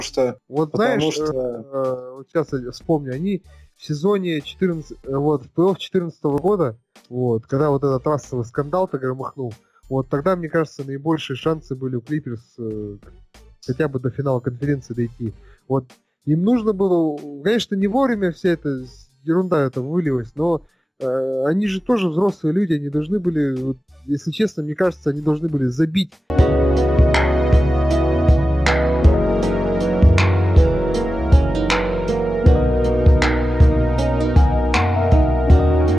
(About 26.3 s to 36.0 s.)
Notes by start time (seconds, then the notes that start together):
Already playing: D#3 A#3 C#4 D#4 F#4 D#5
26.36 C#2 C#3 E3 B3 C#4 E4 F#4 B4 D#5, kick, closed hi-hat
26.42 D#5
26.76 B3, closed hi-hat
26.99 C#2, kick
27.14 E4, finger snap, closed hi-hat
27.52 C#2 B3, kick, closed hi-hat
27.90 E4, closed hi-hat
28.13 E2
28.28 C#2 F#4, kick, closed hi-hat
28.66 B3, finger snap, closed hi-hat
29.02 F#1 F#2 F#3 A#3 E4 F#4 G#4 A#4, kick, closed hi-hat
29.07 C#5
29.14 D#5
29.43 F#2 D#4, closed hi-hat
29.80 E3, closed hi-hat
30.02 F#2, kick
30.18 A#3, finger snap, closed hi-hat
30.56 E1 E3, kick, closed hi-hat
30.94 A#3, closed hi-hat
31.17 C#2
31.32 F#1 C#4, kick, closed hi-hat
31.55 D#4
31.70 E3, finger snap, closed hi-hat
32.08 A#3, closed hi-hat
32.44 B1 B2 B3 D#4 F#4, kick, closed hi-hat
32.48 A#4 D5
32.55 D#5
32.84 A#3, closed hi-hat
33.06 B1, kick
33.22 D#4, finger snap, closed hi-hat
33.60 B1 A#3, kick, closed hi-hat
33.98 C#4, closed hi-hat
34.20 D#4
34.36 B1 F#4 G#5, kick, closed hi-hat
34.74 F#2 A#3 F#5, finger snap, closed hi-hat
34.96 E5
35.11 B1 D#4 D#5, kick, closed hi-hat
35.47 D#2 D#3 C#4 D#4 F#4, kick, closed hi-hat
35.51 A#4 D5
35.59 D#5
35.88 F#2 A#3, closed hi-hat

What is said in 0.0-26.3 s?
что. Вот потому знаешь, что... э, э, вот сейчас я вспомню, они в сезоне 14, э, вот в плей-офф 2014 года вот, когда вот этот трассовый скандал-то громыхнул, вот тогда, мне кажется, наибольшие шансы были у Клиперс э, хотя бы до финала конференции дойти. Вот им нужно было, конечно, не вовремя вся эта ерунда это вылилась, но э, они же тоже взрослые люди, они должны были, вот, если честно, мне кажется, они должны были забить